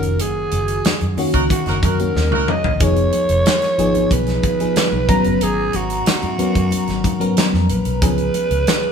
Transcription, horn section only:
1.33 D#4 F#4 A#4
1.66 D#4 F#4 A#4
1.82 D#4 F#4 A#4
2.31 D#4 F#4 A#4

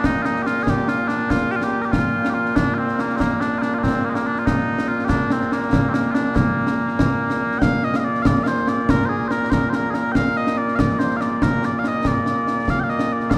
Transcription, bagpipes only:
Already playing: A#2 A#3
0.05 D#4
0.22 D#4 F4
0.43 G4
0.47 F4
0.63 G#4
0.69 G4
0.89 F4
1.08 D4
1.31 F4
1.51 G4
1.56 F4
1.64 G4
1.82 G4 A#4
1.92 F4
2.30 G4
2.34 F4
2.56 D4
2.74 C4 F4
3.00 A#3
3.17 A#3 C4
3.41 D4
3.59 D4 F4
3.75 F4
3.79 C4 D4
4.05 A#3
4.10 G#3
4.15 A#3
4.26 D4
4.39 F4
4.46 D#4
4.88 F4
5.05 G4
5.09 D4
5.32 C4
5.52 A#3
5.89 C4
5.94 A#3
6.11 D4 F4
6.36 A#3
7.59 G5
7.63 F5
7.84 D#5
7.96 D#5 F5
8.04 D5
8.22 F5
8.26 D5
8.43 F5
8.47 C5
8.69 D5
8.90 A#4
9.06 G#4 C5
9.28 A#4 C5
9.50 A#4 C5
9.70 C5
9.75 A#4
9.90 G#4
9.94 A#4
10.12 F5 G5
10.37 D#5
10.57 D5
10.75 D5 F5
10.99 C5
11.16 F5
11.21 D5
11.43 A#4
11.65 D5
11.79 F5
11.88 D#5
12.07 D5
12.70 F5
12.80 F5 G5
12.89 D#5
13.12 D5
13.30 D5 F5

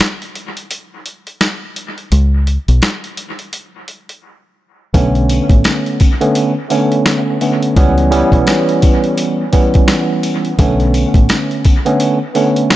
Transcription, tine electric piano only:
4.94 D3 A3 B3 C#4
6.21 D3 A3 B3 C#4
6.70 D3 A3 B3 C#4
7.41 D3 A3 B3 C#4
7.76 E3 G3 B3 C#4
8.11 E3 G3 B3 C#4
9.53 E3 G3 B3 C#4
10.59 D3 A3 B3 C#4
11.85 D3 A3 B3 C#4
12.35 D3 A3 B3 C#4

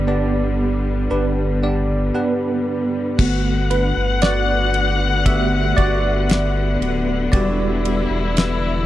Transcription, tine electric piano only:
Already playing: G2 B3 D4 G4 D5
0.07 B3 D4 G4 D5
1.10 B3 D4 G4 B4
1.62 B3 D4 G4 D5
2.14 B3 D4 G4 B4
3.18 A3 B3 F#4
3.71 D4 B4
4.22 F#4 D5
5.26 A3 B3 F#4 G4 E5
5.77 F#4 D5
7.32 G3 D4 F#4 G4 D5

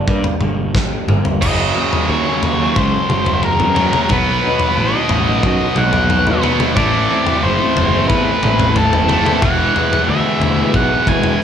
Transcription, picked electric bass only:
0.07 G2
0.41 G1
1.08 G1
1.43 F#1
2.10 D#2
2.42 D#2
2.76 C#2
3.09 F#1
3.60 F#2
4.10 B1
4.78 A1
5.09 A1
5.43 F#2
5.77 B1
6.27 B2
6.76 A1
7.44 F#1
7.76 F#1
8.10 E2
8.44 A1
8.92 F#1
9.42 E1
10.08 D2
10.40 D2
10.74 B1
11.07 E1

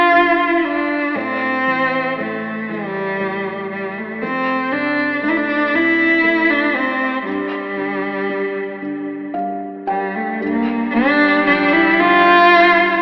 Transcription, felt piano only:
Already playing: G2 D3
0.12 G2
1.15 A2
1.67 E3
2.19 A2
2.69 E3
3.20 A2
4.22 F2
4.72 C3
5.23 A3
5.73 C3
6.24 A3
7.26 G2
7.77 D3
8.29 G3
8.82 D3
9.34 G3 F5
9.87 G5
10.41 G2
10.94 D3
11.47 F3
12.00 D3

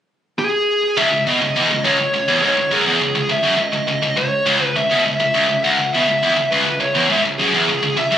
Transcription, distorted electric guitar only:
0.97 C#2
1.12 C#2
1.27 B2
1.42 C#2
1.56 E2
1.70 C#2
1.85 C#2
1.99 C#2
2.14 C#2
2.28 E2
2.42 G#2
2.57 C#2
2.71 F#2
2.86 E2
3.01 C#2
3.15 C#2
3.29 C#2
3.44 F#2
3.58 C#2
3.73 C#2
3.88 C#2
4.03 C#2
4.17 C#2
4.47 C#2
4.62 C#2
4.76 C#2
4.91 B2
5.06 C#2
5.20 C#2
5.34 C#2
5.49 C#2
5.64 C#2
5.79 C#2
5.94 B2
6.08 C#2
6.23 E2
6.36 C#2
6.52 C#2
6.66 C#2
6.80 C#2
6.95 E2
7.10 G#2
7.25 C#2
7.39 F#2
7.54 E2
7.69 C#2
7.83 C#2
7.97 C#2
8.12 F#2

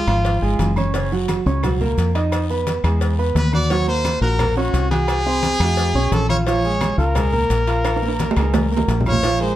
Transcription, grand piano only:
0.08 F3 F4 F5
0.42 G#3 G#4 G#5
0.77 C#4 C#5 C#6
0.95 C#3 C#4 C#5
1.12 F#3 F#4 F#5
1.46 C#4 C#5 C#6
1.63 F#3 F#4 F#5
1.81 A#3 A#4 A#5
2.15 D#4 D#5 D#6
2.50 B3 B4 B5
2.84 G#3 G#4 G#5
3.19 B3 B4 B5
3.53 F#4 F#5 F#6
3.71 F#3 F#4 F#5
3.88 A#3 A#4 A#5
4.23 F#4 F#5 F#6
4.40 A#3 A#4 A#5
4.57 C#4 C#5 C#6
4.91 F#4 F#5 F#6
5.26 C4 C5 C6
5.61 A3 F#4 F#5
5.95 C#4 C#5 C#6
6.29 F4 F5 F6
6.47 F3 F4 F5
6.64 G#3 G#4 G#5
6.98 F4 F5 F6
7.15 G#3 G#4 G#5
7.33 A#3 A#4 A#5
7.67 F4 F5 F6
8.02 A#3 A#4 A#5
8.36 G#3 G#4 G#5
8.72 A#3 A#4 A#5
9.07 F4 F5 F6
9.24 F3 F4 F5
9.40 G#3 G#4 A#4

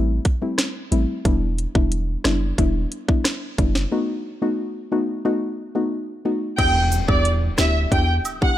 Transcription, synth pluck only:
Already playing: G3 A3 C4 E4
0.42 G3 A3 C4 E4
0.91 G3 A3 C4 E4
1.25 G3 B3 D4 E4
1.75 G3 B3 D4 E4
2.25 G3 B3 D4 E4
2.58 G3 B3 D4 E4
3.08 G3 B3 D4 E4
3.58 G3 B3 D4 E4
3.92 A3 B3 D#4 F#4
4.42 A3 B3 D#4 F#4
4.92 A3 B3 D#4 F#4
5.25 A3 B3 D#4 F#4
5.75 A3 B3 D#4 F#4
6.25 A3 B3 D#4 F#4
6.58 B3 D4 E4 G4
7.08 B3 D4 E4 G4
7.58 B3 D4 E4 G4
7.91 B3 D4 E4 G4
8.41 B3 D4 E4 G4

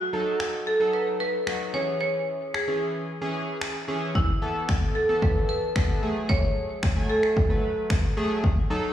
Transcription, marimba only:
Already playing: F#4
0.67 A4
0.93 B4
1.20 B4
1.74 C#5
2.01 C#5
2.55 G#4
4.15 E4
4.95 A4
5.22 B4
5.49 B4
6.29 C#5
7.10 A4

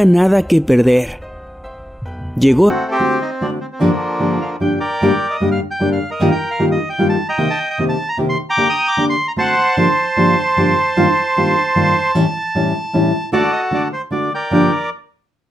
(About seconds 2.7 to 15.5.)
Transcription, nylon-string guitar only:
2.99 D3 A3 C4 F#4
3.41 D3 A3 C4 F#4
3.80 G2 D3 F3 A#3 D4 G4
4.19 G2 D3 F3 A#3 D4 G4
4.60 G2 D3 F3 A#3 D4 G4
5.01 G2 D3 G3 A#3 D4 G4
5.40 G2 D3 G3 A#3 D4 G4
5.79 G2 D3 G3 A#3 D4 G4
6.20 G2 D#3 G3 A#3 F4 G4
6.59 G2 D#3 G3 A#3 F4 G4
6.98 G2 D#3 G3 A#3 F4 G4
7.38 C3 D#3 A#3 C4 G4
7.78 C3 D#3 A#3 C4 G4
8.17 C3 D#3 A#3 C4 G4
8.57 D3 A#3 D4 G4
8.97 D3 A#3 D4 G4
9.36 D3 A3 C4 F#4
9.77 G2 D3 F3 A#3 D4 G4
10.16 G2 D3 F3 A#3 D4 G4
10.57 G2 D3 F3 A#3 D4 G4
10.96 G2 D#3 G3 A#3 F4 G4
11.37 G2 D#3 G3 A#3 F4 G4
11.75 G2 D#3 G3 A#3 F4 G4
12.15 A2 E3 G3 C#4 E4
12.55 A2 E3 G3 C#4 E4
12.93 A2 E3 G3 C#4 E4
13.32 D3 A3 D4 F#4
13.71 D3 A3 D4 F#4
14.11 D3 A3 D4 F#4
14.50 G2 D3 F3 A#3 D4 G4

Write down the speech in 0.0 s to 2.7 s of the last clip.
nada que perder. Llegó